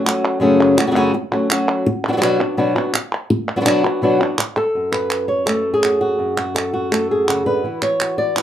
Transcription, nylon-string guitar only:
0.04 F#3 A3 C#4 F#4
0.40 F#2 C#3 F#3 A3 C#4 F#4
0.77 F#3 A3 C#4 F#4
0.87 C#3 F#3 A3 C#4 F#4
0.91 C#3 F#3 A3 C#4 F#4
0.96 F#2 C#3 F#3 A3 C#4 F#4
1.14 muted nylon-string guitar stroke
1.32 F#3 A3 C#4 F#4
1.50 F#3 A3 C#4 F#4
1.86 muted nylon-string guitar stroke
2.08 F#3 B3 D4 F#4
2.13 F#3 B3 D4 F#4
2.17 F#3 B3 D4 F#4
2.21 B2 F#3 B3 D4 F#4
2.39 B3 D4 F#4
2.57 B2 F#3 B3 D4 F#4
2.75 B3 D4 F#4
2.93 muted nylon-string guitar stroke
3.30 muted nylon-string guitar stroke
3.56 F#3 B3 D4 F#4
3.60 F#3 B3 D4 F#4
3.65 B2 F#3 B3 D4 F#4
3.84 B3 D4 F#4
4.02 B2 F#3 B3 D4 F#4
4.20 B3 D4 F#4
4.38 muted nylon-string guitar stroke
4.57 A4
4.75 F#2
4.92 B4
5.28 C#5
5.46 A3 A4
5.74 G#4
5.85 F#4
6.01 F#4
6.19 F#2
6.37 F#4
6.55 A4
6.73 F#4
6.91 A3 A4
7.11 G#4
7.27 C#3 F#4
7.46 D3 B4
7.64 E3 E4 F#4
7.82 C#5
8.01 F#4
8.18 D5
8.36 E4 B4

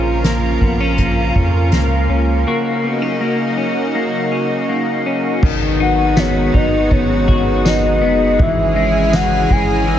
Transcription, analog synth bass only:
Already playing: A#1
0.61 A#1
1.35 F2
1.72 C#2
2.09 C#2
5.43 G#1
6.54 G#1
6.91 G#1
8.02 F#1
8.39 G#1
9.50 G#1
9.87 G#1

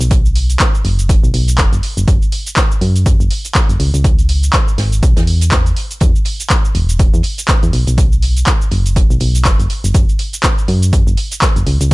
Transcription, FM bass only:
0.01 B1
0.85 F#1
1.24 B1
1.34 B1
1.58 F#1
1.73 F#1
1.97 F#1
2.08 F#1
2.81 F#2
3.20 F#1
3.69 F#1
3.80 C#2
3.94 C#2
4.78 G#1
5.03 B1
5.17 E2
6.01 E2
6.75 E1
7.14 E2
7.63 E2
7.73 B1
7.87 B1
8.72 F#1
9.10 B1
9.21 B1
9.45 F#1
9.60 F#1
9.84 F#1
9.95 F#1
10.68 F#2
11.07 F#1
11.56 F#1
11.67 C#2
11.81 C#2

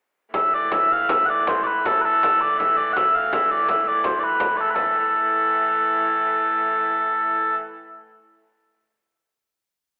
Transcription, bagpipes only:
0.35 E5
0.54 D5
0.73 E5
0.92 F5
1.10 E5
1.26 D5 F#5
1.48 C5
1.63 B4 D5
1.86 A4
2.01 A4 B4
2.41 D5
2.58 E5
2.77 D5
2.93 E5 F#5
3.15 F5
3.33 E5
3.51 D5
3.69 E5
3.88 D5
4.05 C5
4.19 D5
4.24 B4
4.57 A4 D5
4.70 B4
4.74 A4

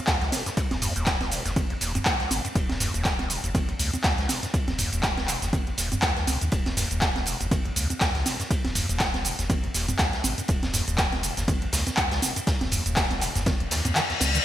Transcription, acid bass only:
0.07 D#2
0.21 C#2
0.32 D#1
0.46 F#2
0.57 D#2
0.71 D#2
0.82 D#2
0.96 D#2
1.07 D#2
1.21 C#2
1.32 D#1
1.46 D#2
1.56 D#3
1.70 D#2
1.81 D#2
1.95 D#2
2.06 D#2
2.20 C#2
2.31 D#1
2.45 F#2
2.55 D#2
2.69 D#2
2.80 D#2
2.94 D#2
3.05 D#2
3.19 C#2
3.30 D#1
3.44 D#2
3.55 D#3
3.69 D#2
3.80 D#2
3.94 D#2
4.04 D#2
4.18 C#2
4.29 D#1
4.43 F#2
4.54 D#2
4.68 D#2
4.78 D#2
4.92 D#2
5.03 D#2
5.17 C#2
5.28 D#1
5.42 D#2
5.53 D#3
5.67 D#2
5.78 D#2
5.92 D#2
6.03 D#2
6.17 C#2
6.27 D#1
6.41 F#2
6.52 D#2
6.66 D#2
6.77 D#2
6.91 D#2
7.02 D#2
7.16 C#2
7.27 D#1
7.41 D#2
7.51 D#3
7.65 D#2
7.76 D#2
7.90 D#2
8.01 D#2
8.15 C#2
8.26 D#1
8.40 F#2
8.51 D#2
8.65 D#2
8.75 D#2
8.89 D#2
9.14 C#2
9.25 D#1
9.39 D#2
9.50 D#3
9.64 D#2
9.74 D#2
9.89 D#2
9.99 D#2
10.13 C#2
10.24 D#1
10.38 F#2
10.49 D#2
10.63 D#2
10.74 D#2
10.88 D#2
10.98 D#2
11.13 C#2
11.23 D#1
11.37 D#2
11.48 D#3
11.62 D#2
11.73 D#2
11.87 D#2
11.98 D#2
12.12 C#2
12.23 D#1
12.36 F#2
12.47 D#2
12.61 D#2
12.72 D#2
12.86 D#2
12.97 D#2
13.11 C#2
13.22 D#1
13.36 D#2
13.46 D#3
13.60 D#2
13.71 D#2
13.85 D#2
13.96 D#3
14.10 D#2
14.21 D#1
14.35 D#3

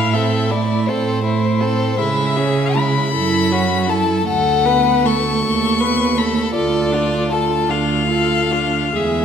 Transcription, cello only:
Already playing: A2
0.88 A2
1.99 C#3
3.15 F#2
4.27 D2
5.43 D#2
6.54 D2
7.71 D2
8.95 E2

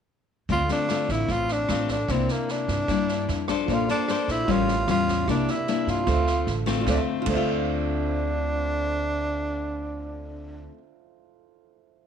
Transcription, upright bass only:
0.49 D2
1.09 A1
1.28 A1
1.69 A1
2.09 C2
2.68 G2
2.88 G2
3.28 F2
3.68 A#1
4.28 A#1
4.48 A1
4.88 E2
5.28 C2
5.87 G2
6.07 D2
6.47 A1
6.87 D2
7.26 D2

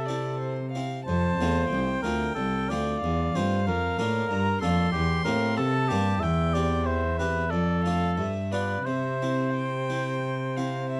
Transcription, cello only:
Already playing: C3
1.07 F2
1.38 E2
1.71 C2
2.04 D2
2.37 C2
2.71 D2
3.04 E2
3.36 G2
3.68 F2
4.00 A2
4.31 G2
4.63 F2
4.94 E2
5.27 A2
5.59 C3
5.91 G2
6.23 E2
7.51 F2
8.16 G2
8.85 C3

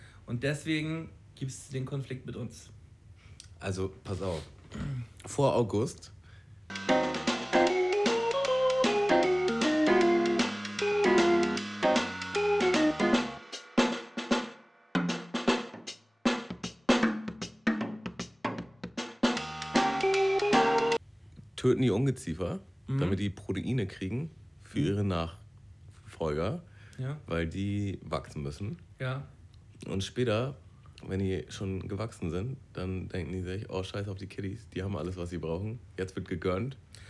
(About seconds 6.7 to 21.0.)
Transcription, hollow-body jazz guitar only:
6.89 F#3 C4 D#4
7.53 F#3 C4 D#4
9.09 F#3 C4 D#4
9.87 G#3 B3 F4
11.05 G#3 B3 F4
11.83 F#3 C4 D#4
13.00 G#3 B3 F4
19.74 D#3 A#3 C#4 G4
20.53 D#3 A#3 C#4 G4

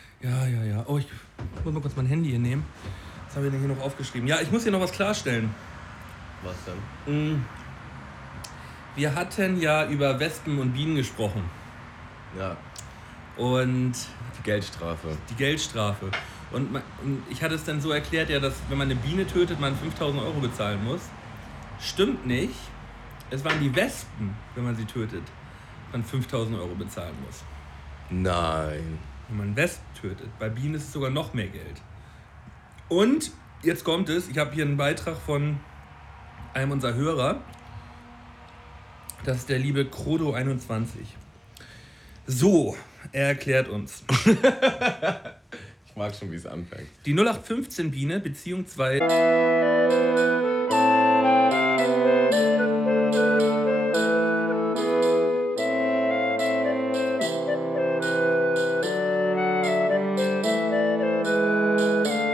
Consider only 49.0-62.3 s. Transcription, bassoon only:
Already playing: E3
50.70 A2
51.51 C3
52.32 D3
53.94 E3
54.75 E3
55.57 A2
57.20 C3
58.82 D3
60.43 E3
62.04 D3

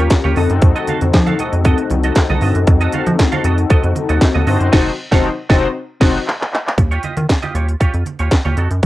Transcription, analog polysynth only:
Already playing: C#4 F4 G4 A#4
0.36 C4 D#4 F#4 A4
4.46 C4 D#4 F#4 C5
4.72 C4 D#4 F#4 C5
5.11 C4 D#4 F#4 C5
5.49 C4 D#4 F#4 C5
6.00 C4 D#4 F#4 C5

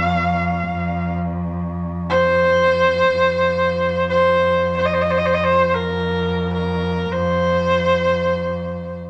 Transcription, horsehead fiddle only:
Already playing: F5
2.10 C5
4.10 C5
4.77 C5
4.86 D#5
4.94 C5
5.02 D#5
5.11 C5
5.18 D#5
5.26 C5
5.34 D#5
5.44 C5
5.74 A#4
6.54 A#4
7.12 C5

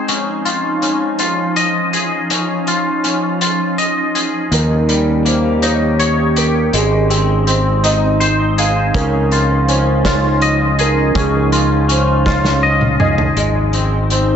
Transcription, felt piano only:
4.53 A#4
5.27 C5
5.63 C#5
6.37 A#4
6.75 G#4
7.48 C5
7.85 D#5
8.59 F5
8.95 A#4
9.68 C5
10.06 C#5
10.80 A#4
11.17 G#4
11.91 C5
12.27 C#5
13.00 D#5
13.39 D#5
14.12 C5

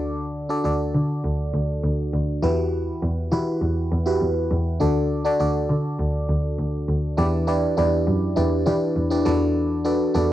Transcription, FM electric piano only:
Already playing: D3 D4 F#4 A4 D5
0.49 D4 F#4 A4 D5
0.64 D4 F#4 A4 D5
2.42 E3 E4 F#4 G4 B4
3.31 E4 F#4 G4 B4
4.06 E4 F#4 G4 B4
4.80 D3 D4 F#4 A4 D5
5.25 D4 F#4 A4 D5
5.39 D4 F#4 A4 D5
7.17 E3 D4 E4 G4 B4 D5
7.47 D4 E4 G4 B4 D5
7.77 D4 E4 G4 B4 D5
8.36 D4 E4 G4 B4 D5
8.66 D4 E4 G4 B4 D5
9.10 D4 E4 G4 B4 D5
9.25 E3 D4 F#4 A4 B4 D5
9.84 D4 F#4 A4 B4 D5
10.14 D4 F#4 A4 B4 D5

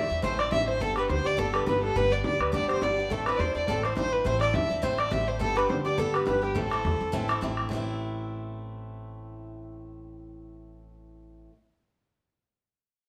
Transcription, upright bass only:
0.11 E2
0.24 A1
0.52 A1
0.80 G1
1.10 D2
1.38 G1
1.67 G1
1.96 G1
2.24 D2
2.40 D2
2.54 G1
2.82 G1
3.11 A1
3.40 E2
3.55 E2
3.68 A1
3.97 A1
4.26 A1
4.55 E2
4.71 E2
4.84 A1
5.12 A1
5.41 G1
5.69 D2
5.85 D2
5.98 G1
6.27 G1
6.56 A1
6.85 E2
7.01 E2
7.13 A1
7.42 A1
7.71 A1

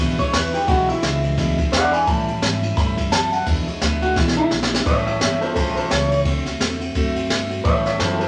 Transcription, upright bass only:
0.00 G#1
0.33 E2
0.68 B1
1.03 C#2
1.38 D2
1.72 E2
2.07 A2
2.42 G#2
2.77 G2
3.11 F#2
3.47 E2
3.67 muted upright bass stroke
3.81 D2
4.16 B1
4.51 A#1
4.86 A1
5.21 G1
5.56 B1
5.91 C#2
6.25 D2
6.60 E2
6.95 F#2
7.30 G2
7.65 A2
7.99 F#2

